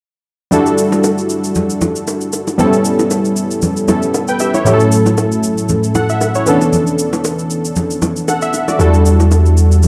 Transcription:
0.51 synth keys G3 D4 E4 F#4 A4, low conga, shaker
0.66 shaker
0.78 shaker
0.92 low bongo, shaker
1.04 high bongo, shaker
1.18 shaker
1.30 shaker
1.44 shaker
1.55 low conga, shaker
1.70 shaker
1.81 low bongo, low conga, shaker
1.96 shaker
2.07 high bongo, shaker
2.21 shaker
2.33 high bongo, shaker
2.47 high bongo, low bongo, shaker
2.58 synth keys G3 B3 C4 E4 A4, low conga, shaker
2.65 synth keys C#4
2.73 shaker
2.85 shaker
2.99 low bongo, shaker
3.11 high bongo, shaker
3.25 shaker
3.36 shaker
3.51 shaker
3.62 low conga, shaker
3.77 shaker
3.88 synth keys G3 B3 C#4 E4 A4, low bongo, low conga, shaker
4.03 shaker
4.14 high bongo, shaker
4.28 synth keys B4 G5, shaker
4.40 synth keys G4 E5, high bongo, shaker
4.54 synth keys E4 C#5, high bongo, low bongo, shaker
4.65 synth keys A2 F#3 A3 C#4 E4 G4, low conga, shaker
4.73 synth keys A4
4.80 shaker
4.92 shaker
5.06 low bongo, shaker
5.18 high bongo, shaker
5.32 shaker
5.43 shaker
5.58 shaker
5.69 low conga, shaker
5.84 shaker
5.95 synth keys A4 F#5, low bongo, low conga, shaker
6.09 synth keys E5, shaker
6.21 high bongo, shaker
6.35 synth keys E4 C#5, shaker
6.46 synth keys E3 B3 C#4 D4 A4, high bongo, shaker
6.61 high bongo, low bongo, shaker
6.73 low conga, shaker
6.87 shaker
6.99 shaker
7.13 low bongo, shaker
7.24 high bongo, shaker
7.39 shaker
7.50 shaker
7.65 shaker
7.76 low conga, shaker
7.91 shaker
8.02 low bongo, low conga, shaker
8.16 shaker
8.28 synth keys A4 F#5, high bongo, shaker
8.42 synth keys E5, shaker
8.53 high bongo, shaker
8.68 synth keys F#4 D5, high bongo, low bongo, shaker
8.79 sub bass E2, synth keys G3 D4 E4 F#4 A4, low conga, shaker
8.94 shaker
9.06 shaker
9.20 low bongo, shaker
9.31 high bongo, shaker
9.46 shaker
9.57 shaker
9.72 shaker
9.83 low conga, shaker

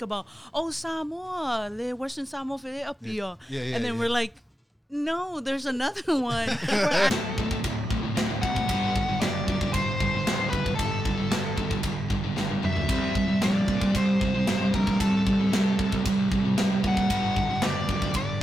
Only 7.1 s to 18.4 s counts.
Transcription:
Already playing: lead electric guitar A4
7.11 picked electric bass D1, distorted electric guitar D2 A2, snare, ride bell
7.37 picked electric bass D1, distorted electric guitar D2 A2, kick
7.51 distorted electric guitar D2 A2, kick
7.64 picked electric bass D1, distorted electric guitar D2 A2, kick, ride bell
7.89 picked electric bass D1, distorted electric guitar D2 A2, kick
8.03 distorted electric guitar D2 A2
8.15 picked electric bass D1, distorted electric guitar D2 A2, snare, ride bell
8.30 distorted electric guitar D2 A2
8.41 picked electric bass C2, distorted electric guitar D2 A2, lead electric guitar F#5, kick
8.56 distorted electric guitar D2 A2, kick
8.69 picked electric bass G1, distorted electric guitar G2 D3 G3, kick, ride bell
8.96 picked electric bass G1, distorted electric guitar G2 D3, kick
9.09 distorted electric guitar G2 D3
9.20 picked electric bass F#1, distorted electric guitar G2 D3, lead electric guitar D5, snare, ride bell
9.47 picked electric bass F#2, distorted electric guitar G2 D3, kick
9.61 distorted electric guitar G2 D3, kick
9.73 picked electric bass G1, distorted electric guitar G2 D3, lead electric guitar C5, kick, ride bell
10.00 picked electric bass G1, distorted electric guitar G2 D3, kick
10.14 distorted electric guitar G2 D3
10.26 picked electric bass D1, distorted electric guitar G2 D3, snare, ride bell
10.40 distorted electric guitar G2 D3
10.50 picked electric bass F#1, distorted electric guitar D3, lead electric guitar B4, kick
10.54 distorted electric guitar G2
10.66 distorted electric guitar G2 D3, kick
10.75 picked electric bass G1, lead electric guitar A4, kick, ride bell
10.81 distorted electric guitar G2 D3
11.05 picked electric bass G1, distorted electric guitar G2 D3, kick
11.20 distorted electric guitar G2 D3
11.31 picked electric bass G1, distorted electric guitar G2 D3, snare, ride bell
11.57 picked electric bass G1, distorted electric guitar G2 D3, kick
11.71 distorted electric guitar G2 D3, kick
11.83 picked electric bass G1, distorted electric guitar G2 D3, kick, ride bell
12.10 picked electric bass G1, distorted electric guitar G2 D3, kick
12.24 distorted electric guitar G2 D3
12.36 picked electric bass G1, distorted electric guitar G2 D3, snare
12.49 distorted electric guitar G2 D3, high tom
12.62 picked electric bass F#2, distorted electric guitar G2 D3, lead electric guitar E5, mid tom
12.76 distorted electric guitar G2 D3, floor tom
12.88 picked electric bass C2, distorted electric guitar C3 G3 C4, kick, ride bell
13.15 picked electric bass C2, distorted electric guitar C3 G3, kick
13.27 distorted electric guitar C3 G3
13.41 picked electric bass A#1, distorted electric guitar C3 G3, lead electric guitar D5, snare, ride bell
13.67 picked electric bass A#2, distorted electric guitar C3 G3, kick
13.80 distorted electric guitar C3 G3, kick
13.94 picked electric bass C2, distorted electric guitar C3 G3, lead electric guitar C5, kick, ride bell
14.20 picked electric bass C2, distorted electric guitar C3 G3, kick
14.34 distorted electric guitar C3 G3
14.47 picked electric bass G1, distorted electric guitar C3 G3, snare, ride bell
14.59 distorted electric guitar C3 G3
14.72 picked electric bass A#1, distorted electric guitar C3 G3, lead electric guitar A#4, kick
14.86 distorted electric guitar C3 G3, kick
15.00 picked electric bass C2, distorted electric guitar C3 G3, lead electric guitar A4, kick, ride bell
15.26 picked electric bass C2, distorted electric guitar C3 G3, kick
15.40 distorted electric guitar C3 G3
15.51 picked electric bass C2, distorted electric guitar C3 G3, snare, ride bell
15.79 picked electric bass C2, distorted electric guitar C3 G3, kick
15.92 distorted electric guitar C3 G3, kick
16.04 picked electric bass C2, distorted electric guitar C3 G3, kick, ride bell
16.30 picked electric bass C2, distorted electric guitar C3 G3, kick
16.44 distorted electric guitar C3 G3
16.57 picked electric bass C2, distorted electric guitar C3 G3, snare, ride bell
16.71 distorted electric guitar C3 G3
16.84 picked electric bass A#2, distorted electric guitar C3 G3, lead electric guitar F#5, kick
16.97 distorted electric guitar C3 G3, kick
17.10 picked electric bass G1, distorted electric guitar G2 D3 G3, kick, ride bell
17.36 picked electric bass G1, distorted electric guitar G2 D3, kick
17.50 distorted electric guitar G2 D3
17.62 picked electric bass F#1, distorted electric guitar G2 D3, lead electric guitar D5, snare, ride bell
17.88 picked electric bass F#2, distorted electric guitar G2 D3, kick
18.02 distorted electric guitar G2 D3, kick
18.14 picked electric bass G1, distorted electric guitar G2 D3, lead electric guitar D5, kick, ride bell

